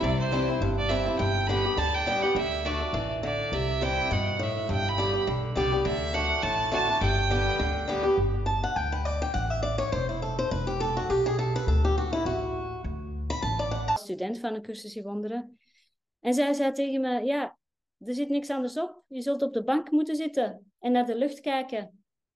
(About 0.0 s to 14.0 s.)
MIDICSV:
0, 0, Header, 1, 4, 480
1, 0, Start_track
1, 0, Key_signature, 1, "major"
1, 0, Tempo, 291262
1, 51, Time_signature, 4, 2, 24, 8
1, 23011, End_track
2, 0, Start_track
2, 0, Title_t, "Fiddle"
2, 0, Program_c, 0, 110
2, 46, Note_on_c, 0, 74, 103
2, 301, Note_off_c, 0, 74, 0
2, 311, Note_on_c, 0, 72, 92
2, 959, Note_off_c, 0, 72, 0
2, 1283, Note_on_c, 0, 74, 93
2, 1468, Note_on_c, 0, 76, 89
2, 1493, Note_off_c, 0, 74, 0
2, 1940, Note_off_c, 0, 76, 0
2, 1950, Note_on_c, 0, 79, 107
2, 2425, Note_on_c, 0, 83, 115
2, 2449, Note_off_c, 0, 79, 0
2, 2938, Note_on_c, 0, 81, 116
2, 2962, Note_off_c, 0, 83, 0
2, 3199, Note_on_c, 0, 79, 106
2, 3224, Note_off_c, 0, 81, 0
2, 3666, Note_on_c, 0, 78, 94
2, 3690, Note_off_c, 0, 79, 0
2, 3885, Note_off_c, 0, 78, 0
2, 3900, Note_on_c, 0, 76, 106
2, 4373, Note_on_c, 0, 74, 92
2, 4398, Note_off_c, 0, 76, 0
2, 5119, Note_off_c, 0, 74, 0
2, 5353, Note_on_c, 0, 74, 88
2, 5827, Note_on_c, 0, 76, 96
2, 5851, Note_off_c, 0, 74, 0
2, 6309, Note_on_c, 0, 79, 106
2, 6333, Note_off_c, 0, 76, 0
2, 6798, Note_on_c, 0, 78, 92
2, 6822, Note_off_c, 0, 79, 0
2, 7298, Note_on_c, 0, 76, 79
2, 7323, Note_off_c, 0, 78, 0
2, 7753, Note_off_c, 0, 76, 0
2, 7769, Note_on_c, 0, 79, 99
2, 8052, Note_on_c, 0, 83, 101
2, 8077, Note_off_c, 0, 79, 0
2, 8716, Note_off_c, 0, 83, 0
2, 9161, Note_on_c, 0, 74, 90
2, 9610, Note_off_c, 0, 74, 0
2, 9649, Note_on_c, 0, 76, 103
2, 10127, Note_on_c, 0, 78, 111
2, 10152, Note_off_c, 0, 76, 0
2, 10588, Note_on_c, 0, 81, 111
2, 10613, Note_off_c, 0, 78, 0
2, 11077, Note_off_c, 0, 81, 0
2, 11086, Note_on_c, 0, 81, 108
2, 11532, Note_off_c, 0, 81, 0
2, 11570, Note_on_c, 0, 79, 116
2, 13208, Note_off_c, 0, 79, 0
2, 23011, End_track
3, 0, Start_track
3, 0, Title_t, "Steel-string acoustic guitar"
3, 0, Program_c, 1, 25
3, 62, Note_on_c, 1, 48, 84
3, 523, Note_on_c, 1, 52, 80
3, 534, Note_on_c, 1, 55, 97
3, 546, Note_on_c, 1, 60, 97
3, 557, Note_on_c, 1, 64, 95
3, 772, Note_off_c, 1, 64, 0
3, 784, Note_off_c, 1, 52, 0
3, 789, Note_off_c, 1, 55, 0
3, 792, Note_on_c, 1, 64, 61
3, 795, Note_off_c, 1, 60, 0
3, 824, Note_on_c, 1, 60, 56
3, 974, Note_off_c, 1, 48, 0
3, 1000, Note_off_c, 1, 64, 0
3, 1015, Note_on_c, 1, 43, 94
3, 1016, Note_off_c, 1, 60, 0
3, 1473, Note_on_c, 1, 52, 96
3, 1481, Note_on_c, 1, 55, 88
3, 1491, Note_on_c, 1, 60, 98
3, 1504, Note_on_c, 1, 64, 101
3, 1730, Note_off_c, 1, 64, 0
3, 1738, Note_off_c, 1, 52, 0
3, 1743, Note_off_c, 1, 55, 0
3, 1748, Note_off_c, 1, 60, 0
3, 1750, Note_on_c, 1, 64, 62
3, 1778, Note_on_c, 1, 60, 47
3, 1931, Note_off_c, 1, 43, 0
3, 1959, Note_off_c, 1, 64, 0
3, 1962, Note_on_c, 1, 43, 91
3, 1973, Note_off_c, 1, 60, 0
3, 2455, Note_on_c, 1, 50, 95
3, 2456, Note_on_c, 1, 55, 93
3, 2471, Note_on_c, 1, 59, 104
3, 2478, Note_on_c, 1, 67, 97
3, 2703, Note_off_c, 1, 67, 0
3, 2710, Note_off_c, 1, 50, 0
3, 2710, Note_off_c, 1, 55, 0
3, 2718, Note_off_c, 1, 59, 0
3, 2723, Note_on_c, 1, 67, 53
3, 2744, Note_on_c, 1, 59, 54
3, 2884, Note_off_c, 1, 43, 0
3, 2924, Note_on_c, 1, 50, 100
3, 2925, Note_off_c, 1, 67, 0
3, 2936, Note_off_c, 1, 59, 0
3, 3381, Note_off_c, 1, 50, 0
3, 3401, Note_on_c, 1, 50, 87
3, 3413, Note_on_c, 1, 55, 100
3, 3421, Note_on_c, 1, 59, 96
3, 3428, Note_on_c, 1, 67, 91
3, 3662, Note_off_c, 1, 50, 0
3, 3663, Note_off_c, 1, 67, 0
3, 3668, Note_off_c, 1, 55, 0
3, 3673, Note_off_c, 1, 59, 0
3, 3682, Note_on_c, 1, 67, 62
3, 3708, Note_on_c, 1, 59, 51
3, 3885, Note_off_c, 1, 67, 0
3, 3893, Note_on_c, 1, 50, 90
3, 3898, Note_off_c, 1, 59, 0
3, 4345, Note_off_c, 1, 50, 0
3, 4364, Note_on_c, 1, 50, 91
3, 4378, Note_on_c, 1, 57, 97
3, 4386, Note_on_c, 1, 62, 102
3, 4389, Note_on_c, 1, 66, 108
3, 4600, Note_off_c, 1, 66, 0
3, 4620, Note_on_c, 1, 66, 60
3, 4624, Note_off_c, 1, 50, 0
3, 4625, Note_off_c, 1, 62, 0
3, 4631, Note_off_c, 1, 57, 0
3, 4645, Note_on_c, 1, 62, 45
3, 4833, Note_off_c, 1, 66, 0
3, 4841, Note_on_c, 1, 52, 89
3, 4846, Note_off_c, 1, 62, 0
3, 5305, Note_off_c, 1, 52, 0
3, 5325, Note_on_c, 1, 50, 83
3, 5786, Note_off_c, 1, 50, 0
3, 5813, Note_on_c, 1, 48, 91
3, 6282, Note_on_c, 1, 52, 87
3, 6295, Note_on_c, 1, 55, 98
3, 6300, Note_on_c, 1, 60, 97
3, 6308, Note_on_c, 1, 64, 95
3, 6728, Note_off_c, 1, 48, 0
3, 6744, Note_off_c, 1, 52, 0
3, 6751, Note_off_c, 1, 55, 0
3, 6754, Note_off_c, 1, 60, 0
3, 6757, Note_off_c, 1, 64, 0
3, 6771, Note_on_c, 1, 47, 96
3, 7229, Note_off_c, 1, 47, 0
3, 7240, Note_on_c, 1, 45, 88
3, 7703, Note_off_c, 1, 45, 0
3, 7730, Note_on_c, 1, 43, 89
3, 8203, Note_on_c, 1, 50, 79
3, 8209, Note_on_c, 1, 55, 88
3, 8222, Note_on_c, 1, 59, 92
3, 8233, Note_on_c, 1, 67, 107
3, 8441, Note_off_c, 1, 67, 0
3, 8460, Note_on_c, 1, 67, 58
3, 8461, Note_off_c, 1, 50, 0
3, 8465, Note_off_c, 1, 55, 0
3, 8471, Note_off_c, 1, 59, 0
3, 8488, Note_on_c, 1, 59, 46
3, 8646, Note_off_c, 1, 43, 0
3, 8672, Note_off_c, 1, 67, 0
3, 8686, Note_off_c, 1, 59, 0
3, 8689, Note_on_c, 1, 50, 96
3, 9135, Note_off_c, 1, 50, 0
3, 9154, Note_on_c, 1, 50, 96
3, 9165, Note_on_c, 1, 55, 89
3, 9177, Note_on_c, 1, 59, 94
3, 9179, Note_on_c, 1, 67, 113
3, 9410, Note_off_c, 1, 67, 0
3, 9417, Note_off_c, 1, 50, 0
3, 9422, Note_off_c, 1, 55, 0
3, 9428, Note_off_c, 1, 59, 0
3, 9430, Note_on_c, 1, 67, 61
3, 9453, Note_on_c, 1, 59, 47
3, 9637, Note_off_c, 1, 67, 0
3, 9640, Note_on_c, 1, 50, 94
3, 9648, Note_off_c, 1, 59, 0
3, 10084, Note_off_c, 1, 50, 0
3, 10103, Note_on_c, 1, 50, 80
3, 10119, Note_on_c, 1, 57, 85
3, 10122, Note_on_c, 1, 62, 102
3, 10133, Note_on_c, 1, 66, 101
3, 10573, Note_off_c, 1, 50, 0
3, 10581, Note_off_c, 1, 57, 0
3, 10583, Note_off_c, 1, 62, 0
3, 10588, Note_off_c, 1, 66, 0
3, 10598, Note_on_c, 1, 45, 95
3, 11066, Note_on_c, 1, 50, 101
3, 11073, Note_on_c, 1, 57, 96
3, 11085, Note_on_c, 1, 62, 92
3, 11097, Note_on_c, 1, 66, 102
3, 11325, Note_off_c, 1, 66, 0
3, 11332, Note_off_c, 1, 50, 0
3, 11336, Note_off_c, 1, 57, 0
3, 11342, Note_off_c, 1, 62, 0
3, 11345, Note_on_c, 1, 66, 62
3, 11366, Note_on_c, 1, 62, 50
3, 11519, Note_off_c, 1, 45, 0
3, 11553, Note_off_c, 1, 66, 0
3, 11558, Note_on_c, 1, 43, 99
3, 11564, Note_off_c, 1, 62, 0
3, 12035, Note_on_c, 1, 50, 83
3, 12039, Note_on_c, 1, 55, 93
3, 12049, Note_on_c, 1, 59, 108
3, 12061, Note_on_c, 1, 67, 89
3, 12479, Note_off_c, 1, 43, 0
3, 12494, Note_off_c, 1, 50, 0
3, 12501, Note_off_c, 1, 55, 0
3, 12506, Note_off_c, 1, 59, 0
3, 12512, Note_off_c, 1, 67, 0
3, 12514, Note_on_c, 1, 50, 102
3, 12960, Note_off_c, 1, 50, 0
3, 12980, Note_on_c, 1, 50, 86
3, 12996, Note_on_c, 1, 55, 100
3, 13003, Note_on_c, 1, 59, 101
3, 13009, Note_on_c, 1, 67, 106
3, 13217, Note_off_c, 1, 67, 0
3, 13237, Note_on_c, 1, 67, 58
3, 13247, Note_off_c, 1, 59, 0
3, 13248, Note_off_c, 1, 50, 0
3, 13257, Note_off_c, 1, 55, 0
3, 13267, Note_on_c, 1, 59, 46
3, 13459, Note_off_c, 1, 67, 0
3, 13474, Note_off_c, 1, 59, 0
3, 13942, Note_on_c, 1, 81, 82
3, 14212, Note_off_c, 1, 81, 0
3, 14231, Note_on_c, 1, 78, 101
3, 14437, Note_off_c, 1, 78, 0
3, 14437, Note_on_c, 1, 79, 100
3, 14700, Note_off_c, 1, 79, 0
3, 14706, Note_on_c, 1, 71, 75
3, 14918, Note_off_c, 1, 71, 0
3, 14918, Note_on_c, 1, 74, 88
3, 15180, Note_off_c, 1, 74, 0
3, 15191, Note_on_c, 1, 79, 112
3, 15382, Note_off_c, 1, 79, 0
3, 15389, Note_on_c, 1, 78, 89
3, 15658, Note_off_c, 1, 78, 0
3, 15658, Note_on_c, 1, 76, 90
3, 15857, Note_off_c, 1, 76, 0
3, 15863, Note_on_c, 1, 74, 94
3, 16115, Note_off_c, 1, 74, 0
3, 16121, Note_on_c, 1, 73, 106
3, 16343, Note_off_c, 1, 73, 0
3, 16353, Note_on_c, 1, 72, 96
3, 16618, Note_off_c, 1, 72, 0
3, 16626, Note_on_c, 1, 64, 52
3, 16836, Note_off_c, 1, 64, 0
3, 16847, Note_on_c, 1, 69, 80
3, 17106, Note_off_c, 1, 69, 0
3, 17116, Note_on_c, 1, 72, 100
3, 17319, Note_off_c, 1, 72, 0
3, 17326, Note_on_c, 1, 71, 92
3, 17585, Note_off_c, 1, 71, 0
3, 17585, Note_on_c, 1, 67, 81
3, 17796, Note_off_c, 1, 67, 0
3, 17805, Note_on_c, 1, 69, 94
3, 18065, Note_off_c, 1, 69, 0
3, 18075, Note_on_c, 1, 66, 82
3, 18288, Note_off_c, 1, 66, 0
3, 18288, Note_on_c, 1, 67, 85
3, 18547, Note_off_c, 1, 67, 0
3, 18556, Note_on_c, 1, 68, 103
3, 18757, Note_off_c, 1, 68, 0
3, 18764, Note_on_c, 1, 69, 87
3, 19025, Note_off_c, 1, 69, 0
3, 19046, Note_on_c, 1, 71, 96
3, 19241, Note_off_c, 1, 71, 0
3, 19248, Note_on_c, 1, 69, 86
3, 19507, Note_off_c, 1, 69, 0
3, 19522, Note_on_c, 1, 67, 88
3, 19725, Note_off_c, 1, 67, 0
3, 19737, Note_on_c, 1, 66, 85
3, 19978, Note_off_c, 1, 66, 0
3, 19985, Note_on_c, 1, 64, 89
3, 20197, Note_off_c, 1, 64, 0
3, 20208, Note_on_c, 1, 66, 86
3, 21103, Note_off_c, 1, 66, 0
3, 21920, Note_on_c, 1, 83, 106
3, 22116, Note_off_c, 1, 83, 0
3, 22123, Note_on_c, 1, 81, 99
3, 22386, Note_off_c, 1, 81, 0
3, 22399, Note_on_c, 1, 74, 84
3, 22601, Note_on_c, 1, 78, 96
3, 22606, Note_off_c, 1, 74, 0
3, 22873, Note_off_c, 1, 78, 0
3, 22873, Note_on_c, 1, 81, 113
3, 23011, Note_off_c, 1, 81, 0
3, 23011, End_track
4, 0, Start_track
4, 0, Title_t, "Upright bass"
4, 0, Program_c, 2, 32
4, 42, Note_on_c, 2, 36, 95
4, 807, Note_off_c, 2, 36, 0
4, 1003, Note_on_c, 2, 31, 87
4, 1768, Note_off_c, 2, 31, 0
4, 1974, Note_on_c, 2, 31, 102
4, 2735, Note_off_c, 2, 31, 0
4, 2915, Note_on_c, 2, 38, 78
4, 3683, Note_off_c, 2, 38, 0
4, 3871, Note_on_c, 2, 38, 90
4, 4641, Note_off_c, 2, 38, 0
4, 4828, Note_on_c, 2, 33, 89
4, 5598, Note_off_c, 2, 33, 0
4, 5799, Note_on_c, 2, 36, 88
4, 6565, Note_off_c, 2, 36, 0
4, 6774, Note_on_c, 2, 43, 84
4, 7533, Note_off_c, 2, 43, 0
4, 7730, Note_on_c, 2, 31, 93
4, 8490, Note_off_c, 2, 31, 0
4, 8691, Note_on_c, 2, 35, 84
4, 9097, Note_off_c, 2, 35, 0
4, 9172, Note_on_c, 2, 36, 89
4, 9578, Note_off_c, 2, 36, 0
4, 9643, Note_on_c, 2, 38, 94
4, 10405, Note_off_c, 2, 38, 0
4, 10598, Note_on_c, 2, 33, 84
4, 11362, Note_off_c, 2, 33, 0
4, 11557, Note_on_c, 2, 31, 98
4, 12322, Note_off_c, 2, 31, 0
4, 12520, Note_on_c, 2, 38, 84
4, 13283, Note_off_c, 2, 38, 0
4, 13474, Note_on_c, 2, 31, 82
4, 14240, Note_off_c, 2, 31, 0
4, 14443, Note_on_c, 2, 38, 79
4, 15206, Note_off_c, 2, 38, 0
4, 15410, Note_on_c, 2, 33, 86
4, 16171, Note_off_c, 2, 33, 0
4, 16361, Note_on_c, 2, 28, 78
4, 17125, Note_off_c, 2, 28, 0
4, 17329, Note_on_c, 2, 28, 92
4, 18090, Note_off_c, 2, 28, 0
4, 18281, Note_on_c, 2, 35, 78
4, 19046, Note_off_c, 2, 35, 0
4, 19230, Note_on_c, 2, 38, 95
4, 20000, Note_off_c, 2, 38, 0
4, 20194, Note_on_c, 2, 33, 81
4, 20962, Note_off_c, 2, 33, 0
4, 21166, Note_on_c, 2, 38, 94
4, 21930, Note_off_c, 2, 38, 0
4, 22137, Note_on_c, 2, 33, 85
4, 22898, Note_off_c, 2, 33, 0
4, 23011, End_track
0, 0, End_of_file